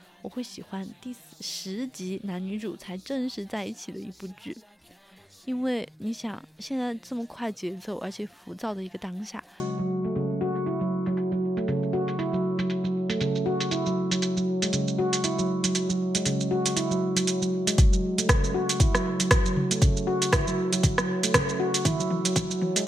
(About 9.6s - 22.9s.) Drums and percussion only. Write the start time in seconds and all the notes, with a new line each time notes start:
9.65 closed hi-hat, shaker
9.80 shaker
10.05 closed hi-hat, shaker
10.16 closed hi-hat, shaker
10.30 shaker
10.55 closed hi-hat, shaker
10.66 closed hi-hat, shaker
10.81 shaker
11.06 closed hi-hat, shaker
11.17 closed hi-hat, shaker
11.32 shaker
11.57 closed hi-hat, shaker
11.68 closed hi-hat, shaker
11.83 shaker
12.08 closed hi-hat, shaker
12.19 closed hi-hat, shaker
12.34 shaker
12.59 closed hi-hat, shaker
12.70 closed hi-hat, shaker
12.85 shaker
13.10 closed hi-hat, shaker
13.21 closed hi-hat, shaker
13.35 shaker
13.60 closed hi-hat, shaker
13.71 closed hi-hat, shaker
13.86 shaker
14.11 closed hi-hat, shaker
14.22 closed hi-hat, shaker
14.37 shaker
14.62 closed hi-hat, shaker
14.73 closed hi-hat, shaker
14.88 shaker
15.13 closed hi-hat, shaker
15.24 closed hi-hat, shaker
15.39 shaker
15.64 closed hi-hat, shaker
15.75 closed hi-hat, shaker
15.90 shaker
16.15 closed hi-hat, shaker
16.25 closed hi-hat, shaker
16.41 shaker
16.66 closed hi-hat, shaker
16.77 closed hi-hat, shaker
16.91 shaker
17.17 closed hi-hat, shaker
17.27 closed hi-hat, shaker
17.42 shaker
17.67 closed hi-hat, shaker
17.78 kick, closed hi-hat, mid tom, shaker
17.93 shaker
18.18 closed hi-hat, shaker
18.29 kick, cross-stick, closed hi-hat, mid tom, shaker
18.44 shaker
18.69 closed hi-hat, shaker
18.80 kick, closed hi-hat, mid tom, shaker
18.95 cross-stick, shaker
19.20 closed hi-hat, shaker
19.31 kick, cross-stick, closed hi-hat, mid tom, shaker
19.46 shaker
19.56 mid tom
19.71 closed hi-hat, shaker
19.82 kick, closed hi-hat, mid tom, shaker
19.97 shaker
20.22 closed hi-hat, shaker
20.32 kick, cross-stick, closed hi-hat, mid tom, shaker
20.48 shaker
20.73 closed hi-hat, shaker
20.83 kick, closed hi-hat, mid tom, shaker
20.98 cross-stick, shaker
21.23 closed hi-hat, shaker
21.34 kick, cross-stick, closed hi-hat, mid tom, shaker
21.49 shaker
21.74 closed hi-hat, shaker
21.85 kick, closed hi-hat, mid tom, shaker
22.00 shaker
22.10 mid tom
22.25 closed hi-hat, shaker
22.36 kick, closed hi-hat, mid tom, shaker
22.51 shaker
22.62 mid tom
22.76 closed hi-hat, shaker